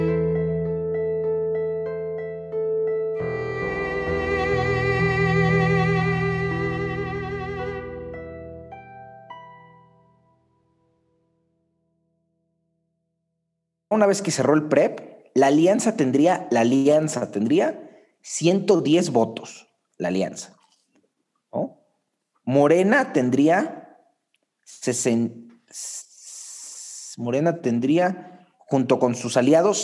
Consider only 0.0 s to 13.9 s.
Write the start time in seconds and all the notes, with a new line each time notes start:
Already playing: E2 E3 A4 E5
0.08 C5
0.35 E5
0.65 A4
0.94 E5
1.23 A4
1.55 E5
1.86 C5
2.18 E5
2.52 A4
2.87 E5
3.19 E1 G4
3.61 B1
4.06 E2
4.52 B2
4.99 E3
5.48 G3
5.98 B3
6.51 E4
7.03 G4
7.59 B4
8.13 E5
8.71 G5
9.30 B5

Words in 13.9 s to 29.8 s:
una vez que cerró el PREP, la alianza tendría, la alianza tendría 110 votos, la alianza. Morena tendría 60, Morena tendría, junto con sus aliados,